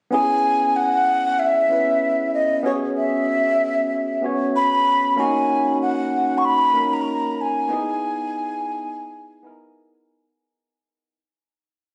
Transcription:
0.11 1.66 B3 medium
0.11 1.66 C#4 medium
0.11 1.67 E4 medium
0.11 1.68 G#4 loud
0.11 0.78 G#5 loud
0.76 1.41 F#5 loud
1.39 2.33 E5 loud
1.69 2.61 B3 medium
1.69 2.61 C#4 medium
1.69 2.62 E4 medium
1.69 2.63 B4 medium
2.34 2.63 D#5 medium
2.63 4.18 B3 medium
2.63 4.19 C#4 medium
2.63 4.20 F#4 medium
2.63 4.20 G#4 loud
2.63 2.72 C#5 medium
2.97 4.24 E5 loud
4.22 5.14 B3 medium
4.22 5.14 C#4 medium
4.22 5.15 F#4 medium
4.22 5.15 C#5 medium
4.56 5.15 B5 loud
5.16 6.71 A#3 medium
5.16 6.72 C#4 medium
5.16 6.72 D#4 medium
5.16 6.73 F#4 loud
5.16 5.77 G#5 loud
5.82 6.39 F#5 medium
6.38 6.47 C#6 medium
6.45 6.95 B5 loud
6.74 7.66 A#3 medium
6.74 7.66 C#4 medium
6.74 7.67 D#4 medium
6.74 7.67 A#4 medium
6.93 7.43 A#5 loud
7.41 9.61 G#5 medium
7.69 9.24 B3 medium
7.69 9.24 D#4 medium
7.69 9.25 E4 medium
7.69 9.26 G#4 loud
9.43 10.19 B3 medium
9.43 10.19 D#4 medium
9.43 10.20 E4 medium
9.43 10.20 A#4 medium

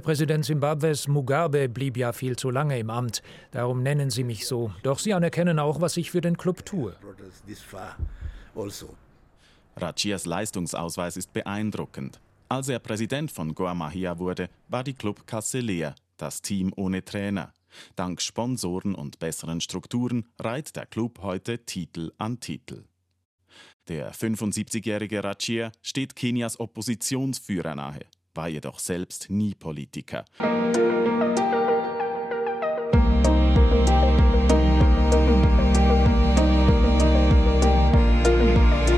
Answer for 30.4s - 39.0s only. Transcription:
30.40 31.64 F3 medium
30.40 31.64 G3 medium
30.40 30.43 A#3 medium
30.40 31.64 A#3 medium
30.40 30.61 A#3 medium
30.40 31.64 D#4 medium
30.40 30.74 F4 medium
30.40 31.37 G4 loud
30.40 31.64 G4 medium
30.40 32.95 A#4 loud
30.40 30.50 D#5 loud
30.74 31.04 F4 medium
30.74 30.79 A#4 loud
30.74 closed hi-hat medium
30.90 31.00 A#4 loud
31.06 31.35 A#3 medium
31.21 31.28 D#5 loud
31.37 31.67 G4 medium
31.37 closed hi-hat medium
31.52 31.57 A#4 loud
31.68 31.78 A#4 medium
32.00 32.07 G5 medium
32.31 32.38 A#4 medium
32.47 32.51 G5 medium
32.62 32.72 D#5 loud
32.78 32.84 A#4 medium
32.93 37.90 C2 medium
32.93 37.89 D#3 medium
32.93 37.89 G3 medium
32.93 33.23 A#3 medium
32.93 38.98 A#3 medium
32.93 35.41 C4 medium
32.93 37.89 G4 medium
32.93 33.04 A#4 loud
32.93 kick loud
32.93 mid tom medium
33.24 33.54 D#4 medium
33.24 33.31 C5 loud
33.24 closed hi-hat medium
33.56 33.74 A#3 medium
33.56 33.60 A#4 loud
33.56 kick loud
33.71 33.82 A#4 loud
33.71 mid tom medium
33.87 34.05 G4 medium
33.87 closed hi-hat medium
34.03 34.10 C5 loud
34.18 34.36 A#3 medium
34.18 kick loud
34.34 34.38 A#4 medium
34.49 34.79 D#4 loud
34.49 34.60 A#4 loud
34.49 closed hi-hat medium
34.49 mid tom medium
34.80 35.11 A#3 medium
34.80 34.87 C5 loud
34.80 kick loud
35.12 35.42 D#4 medium
35.12 35.16 A#4 medium
35.12 closed hi-hat medium
35.28 35.38 A#4 loud
35.28 mid tom medium
35.43 35.61 A#3 medium
35.43 37.91 D5 medium
35.43 kick loud
35.59 35.66 C5 medium
35.75 35.93 G4 medium
35.75 closed hi-hat medium
35.90 35.94 A#4 loud
36.05 36.24 A#3 medium
36.05 36.16 A#4 loud
36.05 kick loud
36.05 mid tom medium
36.37 36.67 D#4 loud
36.37 36.44 C5 medium
36.37 closed hi-hat medium
36.68 36.98 A#3 medium
36.68 36.72 A#4 loud
36.68 kick loud
36.84 36.94 A#4 loud
36.84 mid tom medium
37.00 37.29 D#4 medium
37.00 closed hi-hat medium
37.15 37.22 C5 loud
37.31 37.49 A#3 medium
37.31 kick loud
37.46 37.51 A#4 medium
37.62 37.80 G4 medium
37.62 37.72 A#4 loud
37.62 closed hi-hat medium
37.62 mid tom medium
37.93 38.98 A#1 medium
37.93 38.98 D3 medium
37.93 38.98 F3 medium
37.93 38.98 G#3 medium
37.93 38.11 A#3 medium
37.93 38.98 F4 medium
37.93 38.00 D5 medium
37.93 kick loud
38.25 38.54 F4 loud
38.25 38.29 A#4 loud
38.25 closed hi-hat medium
38.40 38.51 A#4 loud
38.40 mid tom medium
38.56 38.86 A#3 medium
38.56 kick loud
38.72 38.78 D5 loud
38.87 38.98 F4 medium
38.87 closed hi-hat medium

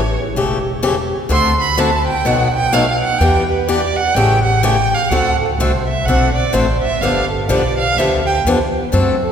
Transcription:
0.00 0.16 A1 medium
0.00 0.17 C#5 medium
0.35 1.11 E1 medium
0.35 0.57 C#3 medium
0.35 0.57 E3 medium
0.35 0.57 A3 medium
0.35 0.57 C#4 medium
0.35 0.57 G4 medium
0.83 0.94 C#3 medium
0.83 0.94 E3 medium
0.83 0.94 A3 medium
0.83 0.94 C#4 medium
0.83 0.94 G4 medium
1.29 2.06 D2 medium
1.29 1.51 D3 medium
1.29 1.52 A3 medium
1.29 1.51 C4 medium
1.29 1.51 F#4 medium
1.29 1.52 A4 medium
1.29 1.59 C6 loud
1.61 1.81 B5 medium
1.77 1.89 D3 medium
1.77 1.89 A3 medium
1.77 1.89 C4 medium
1.77 1.89 F#4 medium
1.77 1.89 A4 medium
1.77 2.07 A5 medium
2.07 2.27 G5 medium
2.25 3.01 B1 medium
2.25 2.46 B2 medium
2.25 2.47 F#3 medium
2.25 2.47 A3 medium
2.25 2.47 D#4 medium
2.25 2.47 F#4 medium
2.25 2.54 F#5 medium
2.54 2.75 G5 loud
2.73 2.84 B2 medium
2.73 2.84 F#3 medium
2.73 2.85 A3 medium
2.73 2.84 D#4 medium
2.73 2.85 F#4 medium
2.73 3.01 F5 medium
3.02 3.20 F#5 loud
3.18 3.96 E2 medium
3.18 3.42 E3 medium
3.18 3.42 B3 medium
3.18 3.42 D4 medium
3.18 3.43 G4 medium
3.18 3.49 G5 medium
3.50 3.69 B4 medium
3.68 3.80 E3 medium
3.68 3.80 B3 medium
3.68 3.80 D4 medium
3.68 3.80 G4 medium
3.68 3.98 D5 medium
3.96 4.16 F#5 loud
4.14 4.92 A1 medium
4.14 4.37 C#3 medium
4.14 4.38 E3 medium
4.14 4.37 A3 medium
4.14 4.38 C#4 medium
4.14 4.38 G4 medium
4.14 4.43 G5 loud
4.44 4.64 F#5 medium
4.63 4.75 C#3 medium
4.63 4.75 E3 medium
4.63 4.75 A3 medium
4.63 4.75 C#4 medium
4.63 4.75 G4 medium
4.63 4.96 G5 medium
4.94 5.11 F5 medium
5.09 5.57 D2 medium
5.09 5.33 D3 medium
5.09 5.33 A3 medium
5.09 5.33 C4 medium
5.09 5.33 F#4 medium
5.09 5.33 A4 medium
5.09 5.40 F#5 loud
5.41 5.60 A4 soft
5.58 6.05 C2 medium
5.58 5.71 D3 medium
5.58 5.71 A3 medium
5.58 5.71 C4 medium
5.58 5.71 F#4 medium
5.58 5.71 A4 medium
5.58 5.87 C5 medium
5.88 6.07 E5 medium
6.05 6.53 B1 medium
6.05 6.29 D3 medium
6.05 6.29 A3 medium
6.05 6.29 C4 medium
6.05 6.34 F#5 medium
6.09 6.29 F#4 medium
6.09 6.29 A4 medium
6.35 6.54 D5 medium
6.52 6.82 A1 medium
6.52 6.65 D3 medium
6.52 6.65 A3 medium
6.52 6.65 C4 medium
6.52 6.66 F#4 medium
6.52 6.66 A4 medium
6.52 6.81 C5 medium
6.82 7.02 E5 medium
6.82 muted upright bass stroke soft
7.00 7.48 G1 medium
7.00 7.24 D3 medium
7.00 7.24 F3 medium
7.00 7.24 B3 medium
7.00 7.24 D4 medium
7.00 7.24 G4 medium
7.00 7.30 F5 medium
7.30 7.50 A4 soft
7.49 7.96 B1 medium
7.49 7.61 D3 medium
7.49 7.61 F3 medium
7.49 7.61 B3 medium
7.49 7.61 D4 medium
7.49 7.61 G4 medium
7.49 7.78 D5 medium
7.78 7.99 F5 loud
7.97 8.44 D2 medium
7.97 8.19 D3 medium
7.97 8.20 F3 medium
7.97 8.20 B3 medium
7.97 8.20 D4 medium
7.97 8.20 G4 medium
7.97 8.26 E5 medium
8.26 8.37 G5 medium
8.45 8.91 E2 medium
8.45 8.57 D3 medium
8.45 8.58 F3 medium
8.45 8.58 B3 medium
8.45 8.58 D4 medium
8.45 8.58 G4 medium
8.92 9.32 F#2 medium
8.92 9.14 D3 medium
8.92 9.14 A3 medium
8.92 9.15 C4 medium
8.92 9.15 F#4 medium
8.92 9.15 A4 medium
9.22 9.32 A4 medium

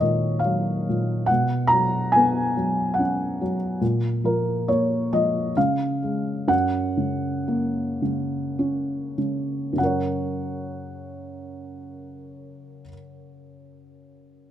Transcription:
0.00 1.26 D#2 medium
0.00 0.02 A#2 soft
0.00 0.88 A#2 soft
0.00 1.26 D#3 soft
0.00 1.31 A#4 medium
0.00 1.31 C#5 medium
0.00 0.39 D#5 medium
0.39 1.23 F5 medium
0.45 1.27 F#3 soft
0.89 1.29 A#2 soft
1.26 1.71 F#5 medium
1.31 3.78 B2 medium
1.67 2.13 A#5 medium
1.73 2.55 F#3 soft
2.12 2.99 G#5 medium
2.16 3.78 B3 medium
2.57 3.40 F#3 soft
2.94 3.54 F#5 medium
2.99 3.79 C#4 soft
3.41 3.81 F#3 soft
3.81 5.52 A#2 medium
4.24 5.11 F3 soft
4.24 4.69 A#4 medium
4.68 5.54 A#3 soft
4.68 5.09 C#5 medium
5.13 5.56 F3 soft
5.13 5.58 D#5 medium
5.57 6.47 C#3 medium
5.57 6.52 F5 medium
6.03 6.48 G#3 soft
6.48 9.71 F#2 medium
6.48 9.13 F#5 medium
6.97 8.01 C#3 medium
7.48 9.74 A#3 medium
8.02 9.16 C#3 soft
8.59 9.75 C#4 medium
9.18 9.74 C#3 soft
9.73 12.79 F#2 soft
9.73 12.82 C#3 soft
9.78 12.84 F#3 soft
9.78 12.87 C#4 soft
9.78 12.85 F#5 medium
9.83 12.89 A#4 soft
9.83 12.92 C#5 soft

